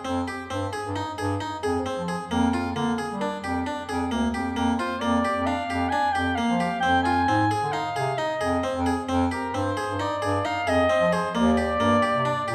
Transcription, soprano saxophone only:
4.79 C5
5.01 D5
5.46 F5
5.90 G#5
6.13 G5
6.35 F5
6.80 G5
7.03 G#5
7.72 F5
8.18 D#5
9.32 A#4
9.55 C5
10.00 D5
10.46 F5
10.69 D#5
11.13 C5
11.35 D5

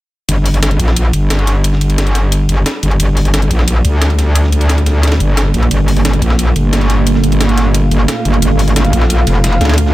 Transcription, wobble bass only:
0.29 G1
0.79 A#1
1.13 G1
2.49 G1
2.83 G1
3.00 G1
3.51 A#1
3.85 D2
5.20 G1
5.54 A#1
5.71 G1
6.22 A#1
6.56 G1
7.91 G1
8.25 G1
8.42 G1
8.93 A#1
9.27 F1
9.61 D2

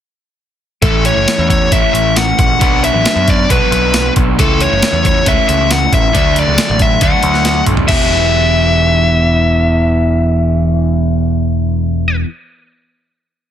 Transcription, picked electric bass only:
0.82 A1
1.15 F#1
1.39 E2
1.72 A1
1.93 A1
2.39 A#1
2.61 B1
2.94 A1
3.16 F#2
3.50 B1
3.71 B1
4.16 B1
4.39 C#2
4.71 F#1
4.93 E2
5.26 C#2
5.49 C#2
5.92 A1
6.14 D2
6.47 C#2
6.70 A1
7.01 D2
7.23 D2
7.66 B1
7.88 E1

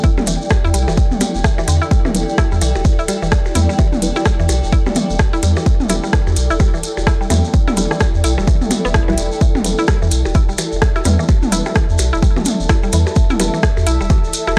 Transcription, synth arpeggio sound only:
0.04 E4
0.18 G3
0.27 E3
0.65 E4
0.74 G3
0.88 E3
1.21 G3
1.44 E3
1.58 E3
1.68 D3
1.82 E4
1.91 G3
2.05 E3
2.38 E4
2.52 G3
2.62 E3
2.99 E4
3.08 G3
3.22 E3
3.55 E4
3.69 G3
3.79 E3
4.16 E4
4.26 G3
4.40 E3
4.72 E4
4.86 G3
4.96 E3
5.33 E4
5.43 G3
5.57 E3
5.90 E4
6.04 G3
6.13 E3
6.50 E4
6.60 G3
6.74 E3
7.07 E4
7.21 G3
7.30 E3
7.68 E4
7.77 G3
7.91 E3
8.24 E4
8.38 G3
8.48 E3
8.85 B3
9.08 E3
9.41 E3
9.79 E4
9.88 G3
10.02 E3
10.35 E4
10.49 G3
10.58 E3
10.96 E4
11.05 G3
11.19 E3
11.52 E4
11.66 G3
11.75 E3
12.13 E4
12.22 G3
12.36 E3
12.69 E4
12.83 G3
12.93 E3
13.30 E4
13.40 G3
13.54 E3
13.87 E4
14.01 G3
14.10 E3
14.47 E4

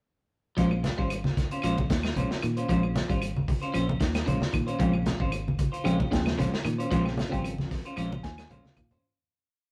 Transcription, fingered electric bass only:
0.58 A#1
0.98 G#1
1.64 A#1
1.90 D#2
2.16 A#1
2.43 A#2
2.70 A#1
3.10 G#1
3.75 A#1
4.01 D#2
4.27 A#1
4.53 A#2
4.80 A#1
5.20 G#1
5.86 A#1
6.13 D#2
6.39 A#1
6.65 A#2
6.92 A#1
7.33 G#1
7.97 A#1
8.24 D#2
8.50 A#1
8.77 A#2

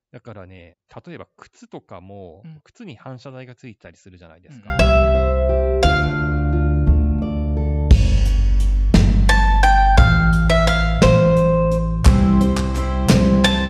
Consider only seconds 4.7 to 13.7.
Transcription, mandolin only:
4.79 E5
5.83 F5
9.29 A5
9.63 G5
9.97 F5
10.50 E5
10.67 F5
11.02 C5
13.44 A5

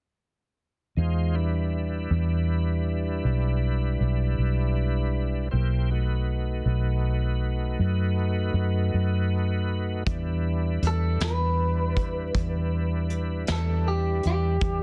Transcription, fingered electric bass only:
0.97 E2
2.11 E2
3.25 B1
4.00 B1
4.38 B1
5.53 B1
6.65 B1
7.79 F#2
8.54 F#2
8.94 F#2
10.07 E2
10.82 E2
11.21 E2
12.35 E2
13.49 E2
14.25 E2
14.62 E2

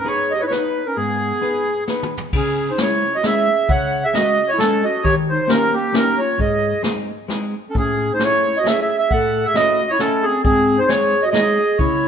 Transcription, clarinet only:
0.09 G#4
0.34 G4
0.43 D#4 E4
0.50 E4
0.55 D#4
0.88 C#4
0.98 B3
2.36 C#4
2.71 D#4
2.81 E4
3.16 F#4
3.24 G#4
3.71 C#5
4.05 G#4
4.16 F#4
4.53 E4
4.62 C#4
4.84 F#4
5.05 G4
5.30 D#4
5.50 C#4
5.75 A#3
5.95 C#4
6.21 F4
6.40 G#4
7.70 C#4
7.78 C#4
8.14 D#4
8.25 E4
8.59 F#4
8.69 G#4
8.82 G#4
8.99 G#4
9.13 A4
9.47 G#4
9.58 F#4
9.91 E4
10.00 C#4
10.26 C4
10.45 C4
10.79 D#4
10.90 G#4
11.25 F#4
11.35 G#4
11.80 E4

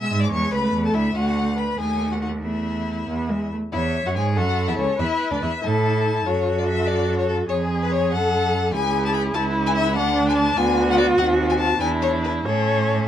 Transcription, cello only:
0.11 G#2
0.32 E2
0.53 C#2
0.73 E2
0.94 D2
1.15 D2
1.79 D#2
2.44 E2
3.09 E2
3.73 E2
4.05 F#2
4.15 G#2
4.36 F#2
4.68 E2
4.78 C#2
4.99 E2
5.32 D2
5.42 E2
5.63 A2
6.26 F#2
7.49 F2
8.13 F#2
8.73 C#2
9.35 C#2
9.96 D2
10.57 D2
11.18 D#2
11.81 E2
12.46 A2

